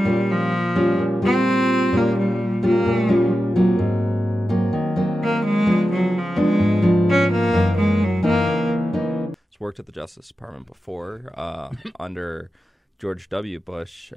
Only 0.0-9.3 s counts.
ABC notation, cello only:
X:1
M:4/4
L:1/8
Q:1/4=128
K:Bbm
V:1 name="Cello" clef=bass
=G, F,3 z C3 | B, =G,2 B,3 z2 | z6 B, A,- | A, G, F, A,2 z D B,- |
B, A, G, B,2 z3 |]